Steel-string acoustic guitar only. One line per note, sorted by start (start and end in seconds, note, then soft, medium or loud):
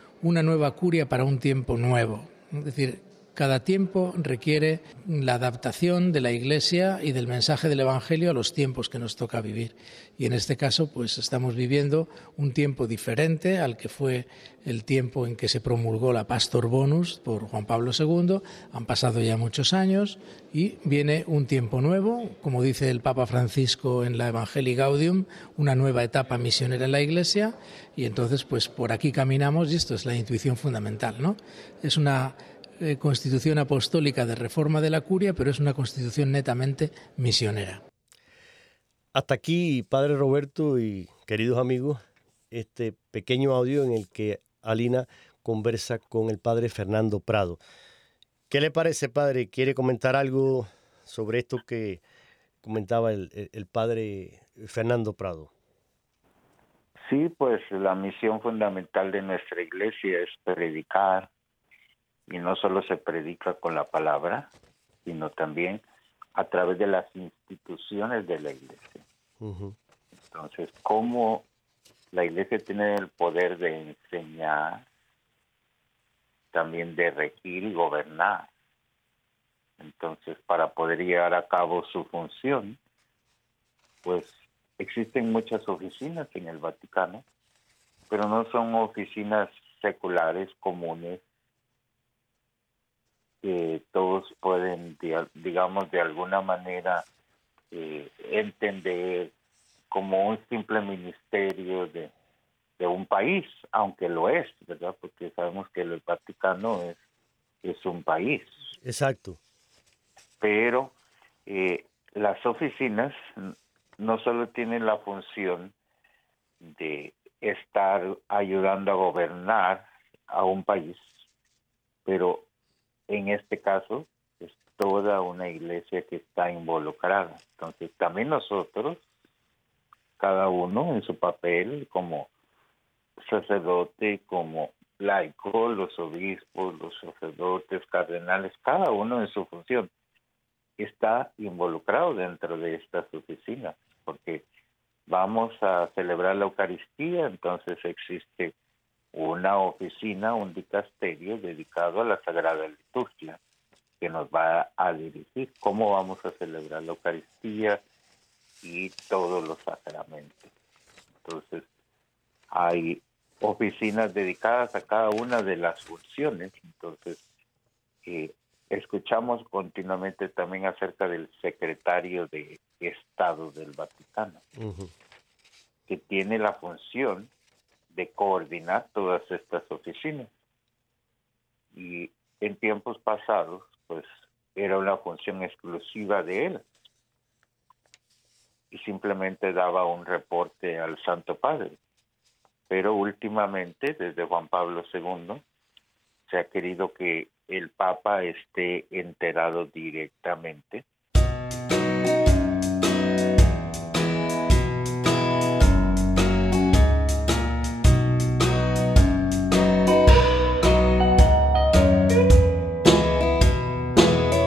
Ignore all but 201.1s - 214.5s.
201.15 202.23 B2 medium
201.69 202.04 F#3 soft
201.69 202.04 B3 soft
201.69 202.04 D#4 medium
201.69 202.03 F#4 medium
202.05 202.26 D#4 soft
202.05 202.25 F#4 medium
202.26 203.34 F#2 medium
202.82 203.36 F#3 soft
202.82 203.36 B3 medium
202.82 203.37 D#4 medium
202.82 203.37 F#4 medium
203.39 204.46 E2 medium
203.94 204.48 E3 soft
203.94 204.48 G#3 soft
203.94 204.49 B3 soft
203.94 204.49 E4 medium
204.51 205.58 B2 medium
205.04 205.59 E3 medium
205.04 205.59 G#3 medium
205.04 205.59 B3 medium
205.04 205.60 E4 medium
205.60 206.68 F#2 medium
206.16 206.50 F#3 medium
206.16 206.51 A#3 medium
206.16 206.51 C#4 soft
206.16 206.51 F#4 medium
206.52 206.73 C#4 soft
206.52 206.72 F#4 medium
206.74 207.27 G#2 medium
207.28 207.82 A#2 medium
207.84 208.92 B2 medium
208.40 208.94 F#3 soft
208.40 208.94 B3 soft
208.40 208.95 D#4 medium
208.40 208.95 F#4 medium
208.96 210.03 F#2 medium
209.52 209.85 F#3 medium
209.52 209.86 B3 medium
209.52 209.86 D#4 medium
209.52 209.86 F#4 medium
209.87 210.08 D#4 soft
209.87 210.07 F#4 medium
210.08 211.15 B2 medium
210.63 211.17 F#3 soft
210.63 211.17 B3 medium
210.63 211.18 D#4 medium
210.63 211.18 F#4 medium
211.18 211.72 G#2 medium
211.73 212.27 F#2 medium
212.30 213.37 E2 medium
212.85 213.19 E3 medium
212.85 213.19 G#3 medium
212.85 213.19 B3 medium
212.85 213.19 E4 medium
213.21 213.42 B3 soft
213.21 213.40 E4 medium
213.41 214.46 B2 medium
213.97 214.30 E3 medium
213.97 214.31 G#3 medium
213.97 214.31 B3 medium
213.97 214.30 E4 medium
214.32 214.46 B3 soft
214.32 214.46 E4 soft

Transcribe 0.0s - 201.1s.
Una nueva curia para un tiempo nuevo. Es decir, cada tiempo requiere la adaptación de la Iglesia y del mensaje del Evangelio a los tiempos que nos toca vivir. Y en este caso, pues estamos viviendo un tiempo diferente al que fue el tiempo en que se promulgó la Pastor Bonus por Juan Pablo II. Han pasado ya muchos años y viene un tiempo nuevo, como dice el Papa Francisco en la Evangelii Gaudium, una nueva etapa misionera en la Iglesia. Y entonces, pues por aquí caminamos y esto es la intuición fundamental, ¿no? Es una eh, constitución apostólica de reforma de la curia, pero es una constitución netamente misionera. Hasta aquí, Padre Roberto y queridos amigos, este pequeño audio en el que Alina conversa con el Padre Fernando Prado. ¿Qué le parece, Padre? ¿Quiere comentar algo sobre esto que comentaba el, el Padre Fernando Prado? Sí, pues la misión fundamental de nuestra iglesia es predicar, y no solo se predica con la palabra, sino también a través de las instituciones de la iglesia. Entonces, ¿cómo la iglesia tiene el poder de enseñar, también de regir y gobernar? Entonces, para poder llevar a cabo su función, pues existen muchas oficinas en el Vaticano, pero no son oficinas seculares comunes todos pueden, digamos, de alguna manera eh, entender como un simple ministerio de, un país, aunque lo es, ¿verdad? Porque sabemos que el Vaticano es, es un país. Exacto. Pero eh, las oficinas no solo tienen la función de estar ayudando a gobernar a un país, pero en este caso es toda una iglesia que está involucrada. Entonces también nosotros, cada uno en su papel como sacerdote, como laico, los obispos, los sacerdotes, cardenales, cada uno en su función, está involucrado dentro de estas oficinas, porque vamos a celebrar la Eucaristía, entonces existe una oficina, un dicasterio dedicado a la Sagrada Liturgia, que nos va a dirigir cómo vamos a celebrar la Eucaristía y todos los sacramentos. Entonces, hay oficinas dedicadas a cada una de las funciones, entonces eh, escuchamos continuamente también acerca del secretario de Estado del Vaticano, que tiene la función de coordinar todas estas oficinas. Y en tiempos pasados, pues era una función exclusiva de él. y simplemente daba un reporte al Santo Padre. Pero últimamente, desde Juan Pablo II, se ha querido que el Papa esté enterado directamente